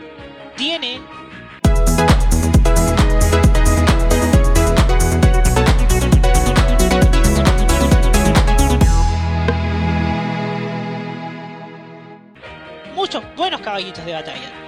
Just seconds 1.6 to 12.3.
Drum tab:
CC |----------------|----------------|----------------|----------------|
HH |xxoxxxoxxxoxxxox|xxoxxxooxxoxxxox|xxoxxxoxxxoxxxox|xxoxxxooxxoxxxox|
SH |xxxxxxxxxxxxx-xx|xxxxxxxxxxxxx-xx|xxxxxxxxxxxxx-xx|xxxxxxxxxxxxx-xx|
CP |----x-------x---|----x-------x---|----x-------x---|----x-------x---|
SD |----------------|----------------|----------------|----------------|
BD |o---o---o---o---|o---o---o---o---|o---o---o---o---|o---o---o---o---|

CC |x---------------|----------------|
HH |----------------|----------------|
SH |----------------|----------------|
CP |----------------|----------------|
SD |------r---------|----------------|
BD |o---------------|----------------|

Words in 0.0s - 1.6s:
tiene